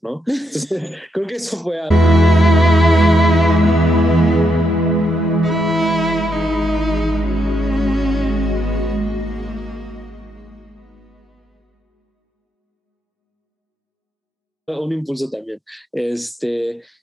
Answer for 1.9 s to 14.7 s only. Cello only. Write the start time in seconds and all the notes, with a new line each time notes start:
Already playing: E4
3.63 B3
5.43 E4
6.32 D#4
7.23 C#4
8.57 B3
9.01 A#3
10.35 A#3
10.78 B3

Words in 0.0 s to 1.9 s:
¿no? Entonces, creo que eso fue